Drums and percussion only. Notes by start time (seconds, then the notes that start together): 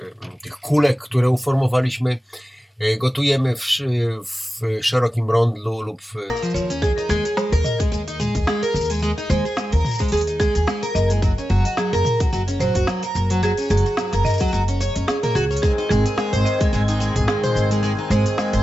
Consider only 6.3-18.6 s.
6.36 shaker
6.43 open hi-hat, shaker
6.50 shaker
6.56 shaker
6.70 open hi-hat, shaker
6.82 kick, shaker
6.98 shaker
7.11 shaker
7.25 open hi-hat, shaker
7.37 snare, shaker
7.52 open hi-hat
7.64 mid tom, shaker
7.80 kick, open hi-hat, shaker
7.93 shaker
8.08 open hi-hat, shaker
8.20 mid tom, shaker
8.35 kick, open hi-hat, shaker
8.47 snare, shaker
8.62 open hi-hat, shaker
8.76 shaker
8.81 shaker
8.85 shaker
8.90 open hi-hat, shaker
8.94 shaker
8.99 shaker
9.03 shaker
9.19 shaker
9.30 shaker
9.46 shaker
9.57 snare, shaker
9.72 open hi-hat
9.85 mid tom, shaker
9.88 shaker
9.91 shaker
9.93 shaker
9.99 kick, open hi-hat, shaker
10.01 open hi-hat, shaker
10.08 open hi-hat
10.12 open hi-hat, shaker
10.17 open hi-hat
10.21 open hi-hat
10.27 open hi-hat, shaker
10.40 kick, shaker
10.55 open hi-hat, shaker
10.68 snare, shaker
10.83 open hi-hat, shaker
10.96 shaker
11.10 open hi-hat, shaker
11.22 kick, shaker
11.39 shaker
11.65 open hi-hat, shaker
11.77 snare, shaker
12.05 mid tom, shaker
12.20 kick, open hi-hat, shaker
12.33 shaker
12.48 open hi-hat, shaker
12.60 mid tom, shaker
12.75 kick, open hi-hat, shaker
12.87 snare, shaker
13.03 open hi-hat, shaker
13.16 shaker
13.30 open hi-hat, shaker
13.43 shaker
13.57 open hi-hat, shaker
13.62 shaker
13.65 shaker
13.68 shaker
13.70 shaker
13.77 open hi-hat
13.86 shaker
13.97 snare, shaker
14.13 snare, open hi-hat, shaker
14.25 mid tom, shaker
14.29 shaker
14.33 shaker
14.37 kick, open hi-hat, shaker
14.41 shaker
14.44 shaker
14.47 shaker
14.51 shaker
14.54 shaker
14.68 open hi-hat, shaker
14.81 shaker
14.96 open hi-hat, shaker
15.08 snare, shaker
15.23 mid tom, open hi-hat, shaker
15.36 shaker
15.52 shaker
15.57 open hi-hat
15.63 kick, shaker
15.91 shaker
16.06 open hi-hat, shaker
16.18 snare, shaker
16.33 open hi-hat, shaker
16.46 shaker
16.61 kick, open hi-hat, shaker
16.74 shaker
16.88 open hi-hat, shaker
17.01 shaker
17.16 kick, mid tom, open hi-hat, shaker
17.28 snare, shaker
17.44 mid tom, open hi-hat, shaker
17.56 shaker
17.71 open hi-hat, shaker
17.84 shaker
18.11 shaker
18.26 open hi-hat, shaker
18.38 snare, shaker
18.53 open hi-hat, shaker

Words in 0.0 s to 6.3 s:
y, tych kulek, które uformowaliśmy. Gotujemy w, w szerokim rondlu lub w